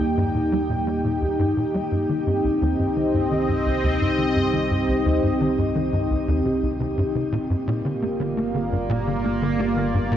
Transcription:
Already playing: synth drone D#2, analog synth pad A#3 D#4 G4 D5 G5
0.17 analog synth bass G2
0.35 analog synth bass A#2
0.52 analog synth bass G3
0.69 analog synth bass A#2
0.87 analog synth bass G3
1.04 analog synth bass A#2
1.22 analog synth bass D#2
1.39 analog synth bass G2
1.57 analog synth bass A#2
1.74 analog synth bass G3
1.92 synth drone C2, analog synth bass G2, analog synth pad C4
2.09 analog synth bass D#3
2.27 analog synth bass G2
2.38 analog synth pad D#5
2.44 analog synth bass C2
2.62 analog synth bass D#2
2.79 analog synth bass G2
2.96 analog synth bass D#3
3.14 analog synth bass G2
3.31 analog synth bass D#3
3.49 analog synth bass G2
3.66 analog synth bass C2
3.83 analog synth bass D#2
4.01 analog synth bass G2
4.18 analog synth bass D#3
4.36 analog synth bass G2
4.53 analog synth bass D#3
4.71 analog synth bass G2
4.88 analog synth bass C2
5.06 analog synth bass D#2
5.23 analog synth bass G2
5.41 analog synth bass D#3
5.58 analog synth bass G2
5.75 analog synth bass D#3
5.93 analog synth bass G2
6.10 analog synth bass C2
6.28 analog synth bass D#2
6.45 analog synth bass C3
6.63 analog synth bass C2
6.80 analog synth bass C3
6.98 analog synth bass G2
7.15 analog synth bass C3
7.32 analog synth bass A#2
7.50 synth drone G1, analog synth bass G2, analog synth pad A#3
7.67 analog synth bass A#2
7.84 analog synth bass D3, analog synth pad F4
8.02 analog synth bass A#3
8.11 analog synth pad D5
8.20 analog synth bass D3
8.37 analog synth bass A#3
8.54 analog synth bass D3
8.72 analog synth bass G2
8.87 analog synth bass A#2, analog synth pad F5
9.07 analog synth bass D3
9.24 analog synth bass A#3
9.42 analog synth bass D3
9.59 analog synth bass A#3
9.77 analog synth bass D3
9.94 analog synth bass G2
10.12 analog synth bass A#2

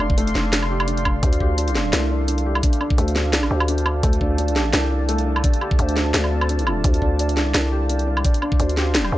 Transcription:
Already playing: 808-style bass F1, felt piano A3 G4, ambient pad D4 D5 F5 C6
0.00 felt piano D4, low woodblock
0.10 kick
0.18 felt piano A3, closed hi-hat
0.27 closed hi-hat
0.35 808-style bass F1, felt piano D4, snare
0.53 felt piano D4, snare, closed hi-hat
0.63 low woodblock
0.70 felt piano G4
0.80 low woodblock
0.88 felt piano D4, closed hi-hat
0.97 closed hi-hat
1.05 felt piano D4, kick, low woodblock
1.23 808-style bass D2, felt piano D4, kick, closed hi-hat
1.33 closed hi-hat
1.40 felt piano G4, kick
1.58 felt piano D4, closed hi-hat
1.68 closed hi-hat
1.75 felt piano D4, snare
1.93 808-style bass C2, felt piano A3, snare, closed hi-hat
2.09 felt piano D4, ambient pad A5
2.28 felt piano D4, closed hi-hat
2.38 closed hi-hat
2.46 felt piano G4
2.55 low woodblock
2.63 felt piano D4, kick, closed hi-hat
2.73 closed hi-hat
2.81 felt piano D4, low woodblock
2.90 kick
2.98 808-style bass D2, felt piano A3, closed hi-hat
3.08 closed hi-hat
3.16 felt piano D4, snare
3.33 felt piano D4, snare, closed hi-hat
3.43 low woodblock
3.51 808-style bass D2, felt piano G4
3.60 low woodblock
3.68 felt piano D4, closed hi-hat
3.78 closed hi-hat
3.86 felt piano D4, low woodblock
4.03 808-style bass D2, felt piano A3, kick, closed hi-hat
4.13 closed hi-hat
4.21 felt piano D4, kick
4.38 felt piano D4, closed hi-hat
4.48 closed hi-hat
4.56 felt piano G4, snare
4.73 808-style bass C2, felt piano D4, snare, closed hi-hat
4.91 felt piano D4
5.09 felt piano A3, closed hi-hat
5.18 closed hi-hat
5.26 felt piano D4
5.36 low woodblock
5.44 felt piano D4, kick, closed hi-hat
5.54 closed hi-hat
5.61 felt piano G4, low woodblock
5.71 kick
5.79 808-style bass D2, felt piano D4, closed hi-hat
5.89 closed hi-hat
5.97 felt piano D4, snare
6.14 808-style bass D2, felt piano A3, snare, closed hi-hat
6.24 low woodblock
6.32 felt piano C4
6.41 low woodblock
6.49 felt piano D4, closed hi-hat
6.59 closed hi-hat
6.67 felt piano F4, low woodblock
6.84 808-style bass D2, felt piano D4, kick, closed hi-hat
6.94 closed hi-hat
7.02 felt piano D4, kick
7.19 felt piano D5, closed hi-hat
7.29 closed hi-hat
7.33 808-style bass C#2, felt piano D4, snare
7.54 808-style bass C2, felt piano D4, snare, closed hi-hat
7.70 felt piano G4, ambient pad C6
7.89 felt piano D4, closed hi-hat
7.99 closed hi-hat
8.07 felt piano D4
8.17 low woodblock
8.25 felt piano D5, kick, closed hi-hat
8.34 closed hi-hat
8.42 felt piano D4, low woodblock
8.52 kick
8.60 808-style bass D2, felt piano D4, closed hi-hat
8.69 closed hi-hat
8.77 felt piano G4, snare
8.95 felt piano D4, snare, closed hi-hat
9.04 low woodblock
9.12 808-style bass D2, felt piano D4

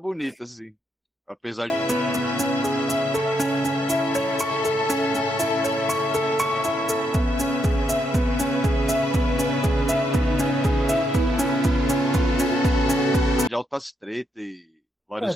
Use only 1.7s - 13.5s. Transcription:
Already playing: string section C#3 C#4 B4 E5, grand piano B3 C#4 E4 G#4 E5, riser
1.89 grand piano B3, shaker
2.14 grand piano B3, shaker
2.39 grand piano C#4, shaker
2.64 grand piano G#4, shaker
2.89 grand piano E5, shaker
3.14 grand piano A4, shaker
3.40 grand piano C#4, shaker
3.64 grand piano C#4, shaker
3.73 string section A4
3.89 grand piano E4, shaker
4.15 grand piano C#5, shaker
4.39 grand piano C#6, shaker
4.65 grand piano A4, shaker
4.90 grand piano C#4, shaker
5.15 grand piano C#4, shaker
5.39 grand piano E4, shaker
5.64 grand piano C#5, shaker
5.89 grand piano C#6, shaker
6.14 grand piano A4, shaker
6.39 grand piano C#6, shaker
6.64 grand piano E4, shaker
6.89 grand piano A4, shaker
7.14 string section C#3, grand piano B3, kick, shaker
7.34 string section B4
7.39 grand piano C#4, shaker
7.64 grand piano G#4, kick, shaker
7.89 grand piano E5, shaker
8.14 grand piano B3, kick, shaker
8.39 grand piano C#4, shaker
8.64 grand piano G#4, kick, shaker
8.88 grand piano E5, shaker
9.14 grand piano B3, kick, shaker
9.38 grand piano C#4, shaker
9.63 grand piano G#4, kick, shaker
9.89 grand piano E5, shaker
10.14 grand piano B3, kick, shaker
10.39 grand piano C#4, shaker
10.64 grand piano G#4, kick, shaker
10.89 grand piano E5, shaker
11.14 grand piano B3, kick, shaker
11.30 string section A4
11.39 grand piano C#4, shaker
11.64 grand piano B3, kick, shaker
11.89 grand piano C#4, shaker
12.14 grand piano B3, kick, shaker
12.39 grand piano C#4, shaker
12.64 grand piano B3, kick, shaker
12.89 grand piano C#4, shaker
13.14 grand piano B3, kick, shaker
13.39 grand piano B3, shaker

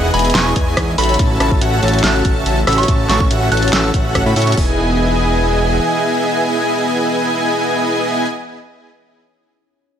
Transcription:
Already playing: analog synth bass E1, analog synth pad G#3, supersaw synth B3 E4 G#4 D#5 F#5, harp C#4 E4 G#4, digital synth lead F#5
0.03 harp B4
0.14 analog synth bass E1, supersaw synth B3 E4 G#4 D#5 G#5, harp D#5, digital synth lead G#5, synth bell B5, closed hi-hat
0.19 closed hi-hat
0.24 harp D#5, closed hi-hat
0.30 closed hi-hat
0.35 analog synth bass E1, supersaw synth B3 E4 G#4 D#5 G#5, digital synth lead G#5, synth bell C#6, snare, closed hi-hat
0.46 harp E4
0.56 analog synth bass E2, supersaw synth B3 E4 G#4 D#5 G#5, harp E4, digital synth lead G#5, kick, closed hi-hat
0.67 harp D#5
0.77 analog synth bass E2, supersaw synth B3 E4 G#4 D#5 G#5, harp D#4, digital synth lead G#5, kick, cross-stick, closed hi-hat
0.88 harp D#5
0.98 analog synth bass A1, analog synth pad C#3 A3 F#4, supersaw synth C#4 F#4 A4 E5 B5, harp C#5, digital synth lead B5, synth bell B5, open hi-hat
1.04 closed hi-hat
1.09 harp C#5, closed hi-hat
1.14 closed hi-hat
1.19 analog synth bass A1, harp C#4, supersaw synth C#4 F#4 A4 E5 A5, digital synth lead A5, kick, closed hi-hat
1.30 harp A4
1.40 analog synth bass A1, supersaw synth C#4 F#4 A4 E5 A5, harp E4, digital synth lead A5, cross-stick, closed hi-hat
1.51 harp E4, kick
1.61 analog synth bass A1, supersaw synth C#4 F#4 A4 E5 F#5, harp F#4, digital synth lead F#5, closed hi-hat
1.72 harp A4
1.83 analog synth bass A1, supersaw synth C#4 F#4 A4 E5 A5, harp C#5, digital synth lead A5, closed hi-hat
1.88 closed hi-hat
1.93 harp C#5, closed hi-hat
1.99 closed hi-hat
2.04 analog synth bass A1, supersaw synth C#4 F#4 A4 E5 A5, digital synth lead A5, synth bell F#6, snare, closed hi-hat
2.15 harp E4
2.25 analog synth bass A1, supersaw synth C#4 F#4 A4 E5 A5, harp E4, digital synth lead A5, kick, closed hi-hat
2.36 harp C#5
2.46 analog synth bass A1, harp C#4, supersaw synth C#4 F#4 A4 E5 A5, digital synth lead A5, closed hi-hat
2.57 harp C#5
2.67 analog synth bass A1, supersaw synth C#4 F#4 A4 E5 B5, harp C#5, digital synth lead B5, synth bell E6, cross-stick, open hi-hat
2.73 closed hi-hat
2.78 harp C#5, synth bell C#6, closed hi-hat
2.83 closed hi-hat
2.88 analog synth bass A1, supersaw synth C#4 F#4 A4 E5 A5, harp C#4, digital synth lead A5, kick, closed hi-hat
2.99 harp A4
3.09 analog synth bass A1, supersaw synth C#4 F#4 A4 E5 A5, harp E4, digital synth lead A5, synth bell C#6, snare, closed hi-hat
3.20 harp E4, synth bell C#6, kick
3.31 analog synth bass A1, supersaw synth C#4 F#4 A4 E5 F#5, harp F#4, digital synth lead F#5, closed hi-hat
3.41 harp A4
3.52 analog synth bass A1, supersaw synth C#4 F#4 A4 E5 A5, harp C#5, digital synth lead A5, synth bell F#6, closed hi-hat
3.57 closed hi-hat
3.62 harp C#5, closed hi-hat
3.68 closed hi-hat
3.73 analog synth bass A1, supersaw synth C#4 F#4 A4 E5 A5, digital synth lead A5, synth bell E6, snare, closed hi-hat
3.84 harp E4, synth bell E6
3.94 analog synth bass A1, supersaw synth C#4 F#4 A4 E5 F#5, harp C#5, digital synth lead F#5, kick, closed hi-hat
4.05 harp E4
4.15 harp C#4, kick, cross-stick, closed hi-hat
4.26 analog synth bass A2, harp C#4, supersaw synth C#4 F#4 A4 E5 B5, digital synth lead B5
4.36 analog synth bass A2, supersaw synth C#4 F#4 A4 E5 C#6, harp E4, digital synth lead C#6, open hi-hat
4.42 closed hi-hat
4.47 harp C#4, closed hi-hat
4.52 closed hi-hat
4.57 analog synth bass E1, analog synth pad E3 G#4 D#5, supersaw synth B3 E4 G#4 D#5 G#5, harp D#4, digital synth lead G#5, kick, open hi-hat

